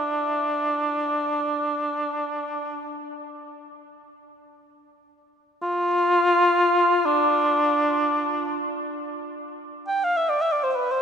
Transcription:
Already playing: D4
5.62 F4
7.05 D4
9.87 G5
10.04 F5
10.17 E5
10.29 D5
10.41 E5
10.52 D5
10.63 C5
10.72 B4 C5
10.91 C5

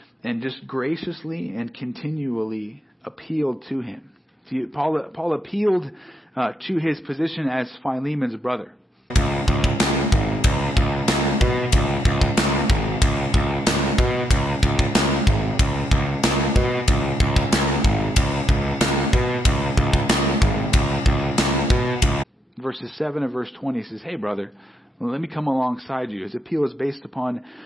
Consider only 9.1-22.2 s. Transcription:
9.16 C#2, kick, ride bell
9.48 C#2, kick
9.64 kick
9.80 C#2, snare, ride bell
10.12 G#1, kick
10.44 C#2, kick, ride bell
10.77 C#2, kick
11.08 C#2, snare, ride bell
11.41 B2, kick
11.72 C#2, kick, ride bell
12.05 C#2, kick
12.21 kick
12.37 C#2, snare, ride bell
12.70 G#1, kick
13.02 C#2, kick, ride bell
13.34 C#2, kick
13.67 C#2, snare, ride bell
13.98 B2, kick
14.31 C#2, kick, ride bell
14.63 C#2, kick
14.79 kick
14.95 C#2, snare, ride bell
15.27 G#1, kick
15.59 C#2, kick, ride bell
15.91 C#2, kick
16.23 C#2, snare, ride bell
16.56 B2, kick
16.88 C#2, kick, ride bell
17.20 C#2, kick
17.36 kick
17.52 C#2, snare, ride bell
17.84 G#1, kick
18.16 C#2, kick, ride bell
18.49 C#2, kick
18.81 C#2, snare, ride bell
19.13 B2, kick
19.45 C#2, kick, ride bell
19.77 C#2, kick
19.93 kick
20.09 C#2, snare, ride bell
20.42 G#1, kick
20.73 C#2, kick, ride bell
21.06 C#2, kick
21.38 C#2, snare, ride bell
21.70 B2, kick
22.02 C#2, kick, ride bell

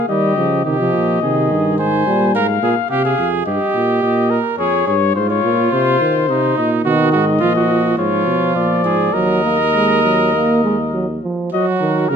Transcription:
0.09 D#3 G3 G4 D#5
0.37 C#3 F3
0.65 C3 D#3 G4 D#5
0.79 F3
0.94 A#2
1.22 C3 D#3 G#4
1.50 G2
1.78 G#2 C5 G#5
2.06 A#2 G3
2.35 G#2 A#4 F5
2.63 A#2 G#4
2.90 C3 G4 F5
3.05 G#4
3.18 F2
3.45 G2 G4 D#5
3.75 A#2
4.03 A#2 D#5
4.30 A#4
4.59 F2 G#4 C#5
4.87 G2 C#5
5.14 G#2 F4 C5
5.30 C#5
5.44 A#2
5.72 C3 C5
6.01 D#3
6.29 C3 D#4
6.57 A#2 D#5
6.85 B2 D#3 F#4 D#5
7.12 G#2 F#4
7.40 A#2 F3 F4
7.55 F#4
7.98 G#2 F3 F4 C#5
8.27 B2
8.55 A#2 D5
8.84 G#2 G#4
9.13 D#2 F#3 A#4 D#5
9.44 A#3
9.74 G#3
10.04 F#3
10.34 A#3
10.64 G#3
10.93 F#3
11.23 F3
11.52 F#3 F#4 D#5
11.81 D#3 A#4
12.09 C#3 F#3 A#4

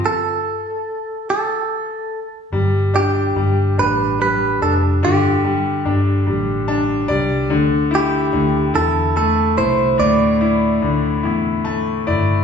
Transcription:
0.06 A4
1.30 A4
2.52 G1 G3
2.94 D4 G4
3.36 G1 G3
3.78 A1 D4 B4
4.19 G3 B4
4.62 F1 D4 A4
5.03 G1 D3 G4
5.44 G3
5.85 G1 D4
6.27 A1 G3
6.68 D4 A5
7.08 C2 G3 D5
7.50 D2 D3
7.91 E4
7.95 G4
8.33 D2 D3
8.74 E2 E4 A4
9.16 A3 A4
9.57 C2 E4 C5
9.98 D2 A2 D5
10.41 E4
10.82 D2 D3
11.23 E2 E4
11.64 A3 A5
12.07 G1 E4 D5

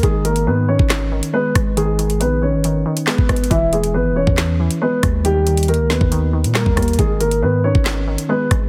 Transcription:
0.03 G#1 D#3 G#3 G#4, kick, closed hi-hat
0.25 D#3 A#3 A#4, closed hi-hat
0.36 closed hi-hat
0.47 G#2 D#3 B3 B4
0.68 D#3 C#4 C#5
0.79 G#1, kick
0.90 D#3, snare, clap, closed hi-hat
1.12 D#3
1.23 closed hi-hat
1.33 G#3 B3 B4
1.55 G#1 G#3, kick, cross-stick, closed hi-hat
1.77 D#3 G#3 G#4, closed hi-hat
1.99 D#3, closed hi-hat
2.10 closed hi-hat
2.20 A#1 D#3 B3 B4, closed hi-hat
2.42 D#3 C#4 C#5
2.53 G#1
2.64 D#3, closed hi-hat
2.86 D#3
2.97 closed hi-hat
3.07 G#3 B3 B4, snare, clap
3.18 G#1, kick
3.29 G#1 G#3 B3 B4, kick, cross-stick, closed hi-hat
3.36 closed hi-hat
3.44 closed hi-hat
3.50 E1 E3 E4, kick, closed hi-hat
3.73 E3 G#3 G#4, closed hi-hat
3.84 closed hi-hat
3.94 G#1 E3 B3 B4
4.11 E1
4.16 E3 C#4 C#5
4.27 E2, kick
4.38 E3, snare, clap, closed hi-hat
4.60 E3
4.71 closed hi-hat
4.82 G#3 B3 B4
5.03 D#2 G#3, kick, cross-stick, closed hi-hat
5.25 D#3 G3 G4, closed hi-hat
5.47 D#3, closed hi-hat
5.57 closed hi-hat
5.63 closed hi-hat
5.68 D#3 A#3 A#4, closed hi-hat
5.74 closed hi-hat
5.79 C#2
5.90 D#2 D#3 B3 B4, snare
6.01 D#2, kick
6.12 D#3, closed hi-hat
6.33 D#3
6.44 A#2, closed hi-hat
6.55 G3 A#3 A#4, snare, clap
6.66 D#2, kick
6.76 D#2 G3 A#3 A#4, kick, cross-stick, closed hi-hat
6.82 closed hi-hat
6.88 closed hi-hat
6.93 closed hi-hat
6.99 G#1 D#3 G#3 G#4, kick, closed hi-hat
7.20 D#3 A#3 A#4, closed hi-hat
7.31 closed hi-hat
7.42 G#2 D#3 B3 B4
7.64 D#3 C#4 C#5
7.75 G#1, kick
7.86 D#3, snare, clap, closed hi-hat
8.08 D#3
8.18 closed hi-hat
8.29 G#3 B3 B4
8.51 G#1 G#3, kick, cross-stick, closed hi-hat

